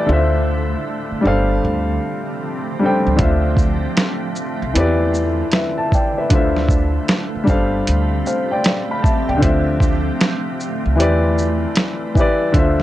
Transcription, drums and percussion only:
3.19 kick, closed hi-hat
3.57 kick, shaker
3.97 snare, closed hi-hat
4.36 shaker
4.76 closed hi-hat
5.14 shaker
5.52 snare, closed hi-hat
5.92 kick, shaker
6.30 kick, closed hi-hat
6.57 snare
6.69 kick, shaker
7.08 snare, closed hi-hat
7.47 kick, shaker
7.87 closed hi-hat
8.26 shaker
8.64 snare, closed hi-hat
9.04 kick, shaker
9.42 kick, closed hi-hat
9.80 kick, shaker
10.21 snare, closed hi-hat
10.60 shaker
11.00 closed hi-hat
11.38 shaker
11.76 snare, closed hi-hat
12.15 kick, shaker
12.54 kick, closed hi-hat

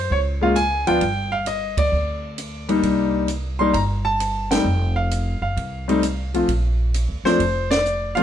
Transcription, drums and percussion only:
0.11 kick
0.56 hi-hat pedal, ride
0.87 ride
1.01 kick, ride
1.46 hi-hat pedal, ride
1.77 kick, ride
2.38 hi-hat pedal, ride
2.69 ride
2.83 kick, ride
3.28 hi-hat pedal, ride
3.74 kick, ride
4.20 hi-hat pedal, ride
4.51 snare, ride
5.11 hi-hat pedal, ride
5.57 kick, ride
5.89 ride
6.03 hi-hat pedal, ride
6.34 ride
6.48 kick, ride
6.94 hi-hat pedal, ride
7.25 snare
7.40 kick, ride
7.71 snare, ride
7.85 hi-hat pedal
8.17 ride

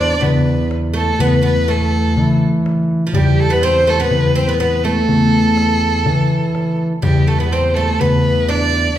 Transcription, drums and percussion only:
0.22 darbuka dum
0.47 darbuka ka
0.71 darbuka tek
0.83 darbuka ka
1.20 darbuka dum
1.69 darbuka tek
1.93 darbuka ka
2.04 darbuka ka
2.17 darbuka dum
2.41 darbuka ka
2.66 darbuka tek
2.77 darbuka ka
2.89 darbuka ka
3.13 darbuka dum
3.27 darbuka ka
3.62 darbuka tek
3.75 darbuka ka
3.87 darbuka ka
4.11 darbuka dum
4.36 darbuka ka
4.60 darbuka tek
4.72 darbuka ka
5.09 darbuka dum
5.21 darbuka ka
5.57 darbuka tek
5.82 darbuka ka
6.06 darbuka dum
6.30 darbuka ka
6.55 darbuka tek
6.67 darbuka ka
7.03 darbuka dum
7.16 darbuka ka
7.52 darbuka tek
7.65 darbuka ka
7.78 darbuka ka
8.01 darbuka dum
8.50 darbuka tek
8.62 darbuka ka

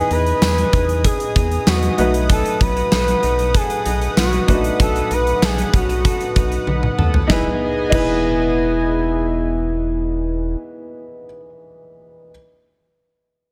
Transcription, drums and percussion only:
0.11 closed hi-hat
0.26 closed hi-hat
0.42 snare, tambourine
0.58 closed hi-hat
0.73 kick, closed hi-hat
0.89 closed hi-hat
1.05 kick, closed hi-hat
1.20 closed hi-hat
1.36 kick, closed hi-hat
1.51 closed hi-hat
1.67 snare, tambourine
1.82 closed hi-hat
1.98 closed hi-hat
2.14 closed hi-hat
2.29 kick, closed hi-hat
2.46 closed hi-hat
2.61 kick, closed hi-hat
2.77 closed hi-hat
2.92 snare, tambourine
3.08 closed hi-hat
3.23 closed hi-hat
3.39 closed hi-hat
3.55 kick, closed hi-hat
3.70 closed hi-hat
3.86 closed hi-hat
4.02 closed hi-hat
4.17 snare, tambourine
4.33 closed hi-hat
4.48 kick, closed hi-hat
4.64 closed hi-hat
4.80 kick, closed hi-hat
4.96 closed hi-hat
5.11 closed hi-hat
5.27 closed hi-hat
5.42 snare, tambourine
5.58 closed hi-hat
5.74 kick, closed hi-hat
5.90 closed hi-hat
6.05 kick, closed hi-hat
6.21 closed hi-hat
6.36 kick, closed hi-hat
6.52 closed hi-hat
6.67 high tom
6.83 mid tom
6.99 mid tom
7.14 floor tom
7.30 kick, snare
7.92 kick, crash

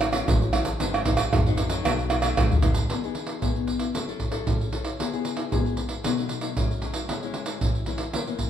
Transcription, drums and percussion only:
0.01 pandeiro, tamborim, shaker
0.13 pandeiro, tamborim, shaker
0.28 pandeiro, shaker, surdo
0.42 pandeiro, shaker
0.53 pandeiro, tamborim, shaker
0.65 pandeiro, shaker
0.80 pandeiro, shaker, surdo
0.94 pandeiro, tamborim, shaker
1.05 pandeiro, surdo
1.17 pandeiro, tamborim, shaker
1.33 pandeiro, tamborim, shaker, surdo
1.46 pandeiro, shaker
1.57 pandeiro, shaker
1.70 pandeiro, shaker
1.85 pandeiro, tamborim, shaker, surdo
1.99 pandeiro, shaker
2.10 pandeiro, tamborim, shaker
2.22 pandeiro, tamborim, shaker
2.37 pandeiro, tamborim, shaker, surdo
2.52 surdo, pandeiro, shaker
2.62 pandeiro, shaker, surdo
2.74 pandeiro, shaker, surdo
2.90 pandeiro, surdo
3.04 pandeiro
3.15 pandeiro
3.27 pandeiro
3.42 pandeiro, surdo
3.56 pandeiro
3.67 pandeiro
3.79 pandeiro
3.95 pandeiro, surdo
4.09 pandeiro
4.20 pandeiro, surdo
4.32 pandeiro
4.47 pandeiro, surdo
4.61 pandeiro
4.73 pandeiro
4.85 pandeiro
5.00 pandeiro, surdo
5.14 pandeiro
5.25 pandeiro
5.37 pandeiro
5.52 pandeiro, surdo
5.66 pandeiro
5.77 pandeiro
5.89 pandeiro
6.04 pandeiro, surdo
6.18 pandeiro
6.29 pandeiro
6.41 pandeiro
6.57 pandeiro, surdo
6.71 pandeiro
6.82 pandeiro
6.94 pandeiro
7.09 pandeiro, surdo
7.23 pandeiro
7.34 pandeiro
7.46 pandeiro
7.61 pandeiro, surdo
7.75 pandeiro
7.86 pandeiro
7.98 pandeiro
8.13 pandeiro, surdo
8.27 pandeiro
8.39 pandeiro, surdo

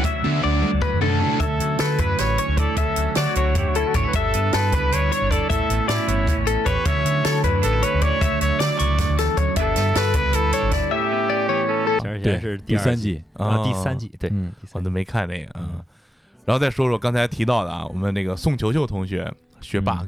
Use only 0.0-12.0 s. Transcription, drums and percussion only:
0.04 kick, closed hi-hat
0.24 high tom
0.63 mid tom
0.82 kick, mid tom
1.01 floor tom
1.40 kick, closed hi-hat
1.60 closed hi-hat
1.79 snare, closed hi-hat
1.98 kick, closed hi-hat
2.18 snare, closed hi-hat
2.38 closed hi-hat
2.57 kick, closed hi-hat
2.77 kick, closed hi-hat
2.96 closed hi-hat
3.15 snare, closed hi-hat
3.35 closed hi-hat
3.55 kick, closed hi-hat
3.75 closed hi-hat
3.94 kick, closed hi-hat
4.13 kick, closed hi-hat
4.34 closed hi-hat
4.53 snare, closed hi-hat
4.72 kick, closed hi-hat
4.92 closed hi-hat
5.12 closed hi-hat
5.31 kick, closed hi-hat
5.50 kick, closed hi-hat
5.70 closed hi-hat
5.89 snare, closed hi-hat
6.08 closed hi-hat
6.27 kick, closed hi-hat
6.47 closed hi-hat
6.66 kick, closed hi-hat
6.85 kick, closed hi-hat
7.06 closed hi-hat
7.25 snare, closed hi-hat
7.44 kick, closed hi-hat
7.63 closed hi-hat
7.83 closed hi-hat
8.01 kick, closed hi-hat
8.21 kick, closed hi-hat
8.41 closed hi-hat
8.60 snare, closed hi-hat
8.79 closed hi-hat
8.98 kick, snare, closed hi-hat
9.18 snare, closed hi-hat
9.37 kick, closed hi-hat
9.56 kick, closed hi-hat
9.76 snare, closed hi-hat
9.95 snare, closed hi-hat
10.14 kick, closed hi-hat
10.33 closed hi-hat
10.53 closed hi-hat
10.71 kick, snare, closed hi-hat

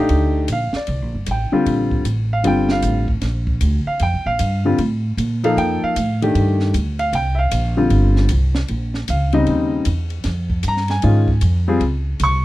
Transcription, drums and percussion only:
0.09 ride
0.48 hi-hat pedal, ride
0.73 snare
0.87 ride
1.26 hi-hat pedal, ride
1.66 ride
1.91 kick
2.05 hi-hat pedal, ride
2.44 ride
2.69 snare
2.82 hi-hat pedal, ride
3.08 kick
3.21 snare, ride
3.47 kick
3.61 hi-hat pedal, ride
3.99 ride
4.39 hi-hat pedal, ride
4.78 ride
5.18 hi-hat pedal, ride
5.44 ride
5.58 ride
5.96 hi-hat pedal, ride
6.22 ride
6.35 ride
6.60 snare
6.74 hi-hat pedal, ride
6.99 ride
7.13 ride
7.51 hi-hat pedal, ride
7.90 ride
8.16 snare
8.29 hi-hat pedal, ride
8.55 snare
8.68 ride
8.94 snare
9.08 hi-hat pedal, ride
9.32 ride
9.47 ride
9.85 hi-hat pedal, ride
10.10 ride
10.24 snare, ride
10.50 kick
10.63 hi-hat pedal, ride
10.77 snare
10.88 snare, ride
11.02 ride
11.28 kick
11.41 hi-hat pedal, ride
11.81 ride
12.20 hi-hat pedal, ride

